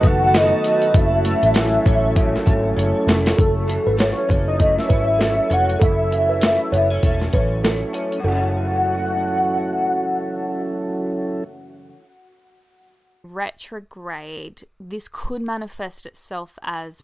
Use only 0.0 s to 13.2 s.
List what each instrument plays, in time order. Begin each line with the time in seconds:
Already playing: clean electric guitar B2 F#3 D#4, tonewheel organ D#3 F#3 A3 B3 A4, ambient pad F#4 B4 F#5 A5
0.03 picked electric bass F#1, clean electric guitar A3, soft synth lead F#5, kick, closed hi-hat
0.34 clean electric guitar D#4, soft synth lead D#5, snare, closed hi-hat
0.64 clean electric guitar A3, closed hi-hat
0.82 closed hi-hat
0.93 picked electric bass F#1, tonewheel organ F#3 A3 C#4 E4, ambient pad C#5 E5, kick, closed hi-hat
0.97 tonewheel organ A4, soft synth lead E5
1.25 clean electric guitar A3, closed hi-hat
1.43 picked electric bass A1, closed hi-hat
1.54 clean electric guitar E3, snare, closed hi-hat
1.86 picked electric bass A1, clean electric guitar C#4, kick, closed hi-hat
2.16 clean electric guitar C#3, kick, closed hi-hat
2.36 snare
2.46 picked electric bass G#1, clean electric guitar A3, kick, closed hi-hat
2.76 picked electric bass F#1, clean electric guitar C#4, closed hi-hat
3.07 picked electric bass F1, clean electric guitar A3, snare, closed hi-hat
3.26 snare, closed hi-hat
3.36 picked electric bass F#1, tonewheel organ F#3 C#4 E4, kalimba A4, soft synth lead A4, kick, closed hi-hat
3.41 tonewheel organ A4
3.68 clean electric guitar E3, closed hi-hat
3.86 picked electric bass G#1, kalimba B4
3.97 clean electric guitar A3, soft synth lead C#5, snare, closed hi-hat
4.17 soft synth lead C#5
4.29 picked electric bass F#1, clean electric guitar C#4, kalimba C#5, kick, closed hi-hat
4.47 soft synth lead D#5
4.59 clean electric guitar A3, kick, closed hi-hat
4.78 soft synth lead E5, snare
4.89 picked electric bass G#1, clean electric guitar C#4, kalimba B4, kick, closed hi-hat
5.19 clean electric guitar A3, kalimba A4, snare, closed hi-hat
5.50 picked electric bass F1, clean electric guitar C#4, soft synth lead F#5, closed hi-hat
5.69 closed hi-hat
5.79 picked electric bass F#1, clean electric guitar F#2, kalimba A4, soft synth lead E5, kick, closed hi-hat
6.11 clean electric guitar E3, closed hi-hat
6.29 kalimba B4
6.41 clean electric guitar A3, snare, closed hi-hat
6.72 picked electric bass F#1, clean electric guitar B3, kalimba C#5, closed hi-hat
6.90 clean electric guitar C#4
7.03 picked electric bass E1, clean electric guitar A3, kick, closed hi-hat
7.22 snare
7.33 picked electric bass A1, clean electric guitar C#4, kalimba B4, kick, closed hi-hat
7.64 clean electric guitar A3, kalimba A4, snare, closed hi-hat
7.93 clean electric guitar C#4, closed hi-hat
8.12 closed hi-hat
8.20 clean electric guitar F#2
8.24 picked electric bass F#1, clean electric guitar C#3 E3, tonewheel organ F#3 C#4 E4 A4, kalimba A4, soft synth lead F#5
8.32 clean electric guitar A3 C#4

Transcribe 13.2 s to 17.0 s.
retrograde, this could manifest itself as